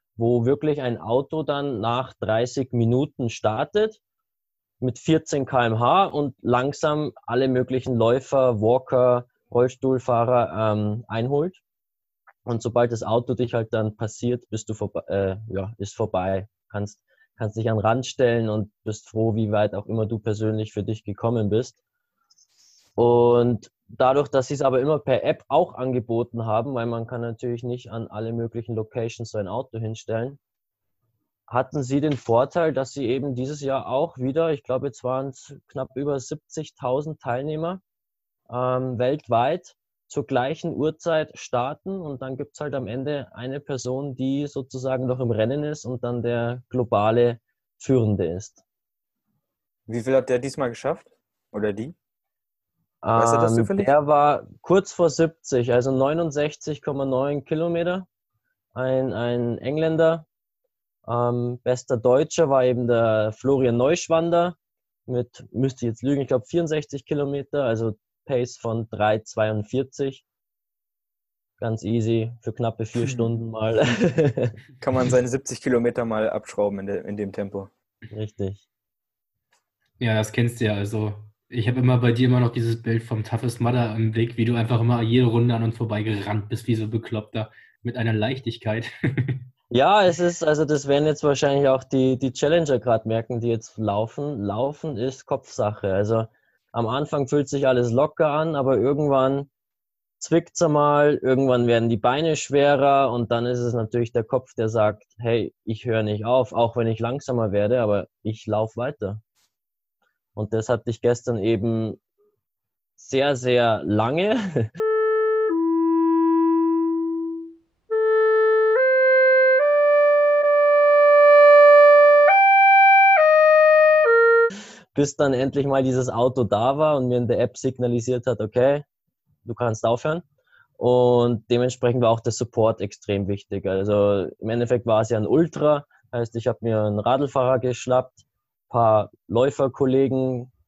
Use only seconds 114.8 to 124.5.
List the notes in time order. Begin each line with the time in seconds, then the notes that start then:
Already playing: A4
115.50 E4
117.91 A4
118.76 C5
119.59 D5
120.43 D5
122.29 G5
123.17 D#5
124.06 A#4